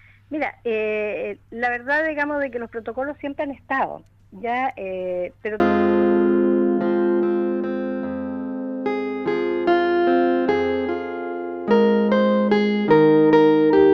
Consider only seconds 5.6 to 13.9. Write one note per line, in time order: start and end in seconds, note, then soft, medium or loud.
5.60 8.02 F2 medium
5.60 6.79 F3 soft
5.60 10.48 G#3 medium
5.60 6.80 C4 soft
5.60 8.04 F4 medium
6.81 7.99 F3 medium
6.81 7.22 C4 soft
7.23 7.62 C4 soft
7.64 10.06 C4 soft
8.03 10.47 F2 medium
8.86 9.27 G#4 soft
9.26 10.43 F3 medium
9.26 9.67 G#4 medium
9.67 10.48 F4 medium
10.07 10.88 C4 soft
10.48 12.90 F2 medium
10.48 11.69 G#4 medium
10.89 12.86 F4 soft
11.68 12.85 G#3 medium
11.68 12.10 A#4 medium
12.12 12.51 C5 medium
12.51 12.90 G#4 loud
12.88 13.94 D#3 medium
12.88 13.31 A#4 medium
13.33 13.72 A#4 medium
13.73 13.94 G4 loud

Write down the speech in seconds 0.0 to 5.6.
Mira, eh, la verdad, digamos, de que los protocolos siempre han estado, ya, eh, pero